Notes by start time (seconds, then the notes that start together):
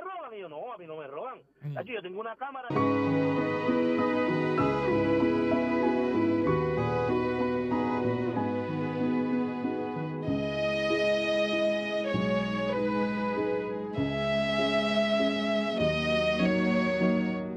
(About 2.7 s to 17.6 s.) Already playing: A#5
2.75 G#2 C#4 G#4 B4 D#5 C#6
2.90 D#5
3.06 D#3 D#5
3.20 G#4
3.35 B3 D#4 B4 D#5
3.50 B4
3.66 B3 E4 G#4
3.82 D#5
3.98 B3 D#4 B4 G#5 D#6
4.13 G#4
4.28 D#3 F#4 B4
4.58 C#2 C#4 E4 G#4 E6
4.74 G#4
4.90 G#2 E4 G#4
5.04 C#4
5.20 B3 E4 G#4 B5
5.35 E4
5.50 B3 C#4 E5
5.66 G#4
5.81 B3 E4 F#4 G#4 B4 G#5
5.97 C#4
6.13 G#2 E4
6.44 D#2 F#4 B4 C#6
6.61 F#5
6.76 A#2 G#4 F#5
6.92 B4
7.08 B3 D#4 F#4 F#5
7.23 D#5
7.38 B3 B4 B5
7.54 F#5
7.70 B3 D#4 F#4 G#4 B4 A#5
7.86 B4
8.03 A#2 F#4 D#5
8.34 G#2 B3 G#4 B4 G#5
8.52 D#5
8.68 D#3 D#5
8.83 G#4
8.99 B3 D#4 F#4 D#5
9.16 B4
9.31 B3 G#4
9.47 D#5
9.63 B3 D#4 F#4 F#5
9.79 G#4
9.96 D#3 B4
10.26 C#2 G#3 E4 G#4 D#5
10.90 G#3 E4 G#4
11.52 G#3 E4 G#4
12.13 B1 D#4 C#5
12.72 G#3 D#4 G#4 B4
13.36 G#3 D#4 G#4
13.96 C#2 G#3 C#4 E5
14.58 G#3 C#4 G#4
15.19 G#3 C#4 G#4
15.79 D#2 F#3 A#3 D#4 F#4 D#5
16.40 F#3 A#3 D#4 C#5
17.00 F#3 A#3 D#4